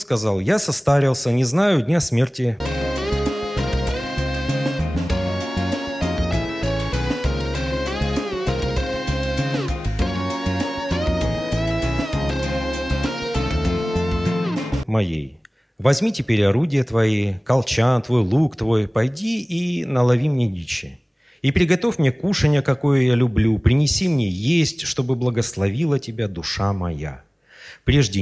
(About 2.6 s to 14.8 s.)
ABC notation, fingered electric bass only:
X:1
M:4/4
L:1/16
Q:1/4=98
K:Db
V:1 name="Fingered electric bass" clef=bass
D,,3 D,, z2 C,, C,, z2 D,,2 D,2 E,, F,, | G,,2 z G,, z2 F,, F,, =A,,, z A,,,2 =B,,, z D,,2- | D,,3 D,, z2 C,, C,, z2 D,,2 D,2 z A,,, | G,,2 z G,, z2 F,, F,, =A,,, z A,,,2 =B,,, z D,,2- |
D,,3 D,, z2 C,, E,, F,, z F,,2 F,2 z C,, |]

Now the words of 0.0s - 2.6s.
сказал, «Я состарился, не знаю дня смерти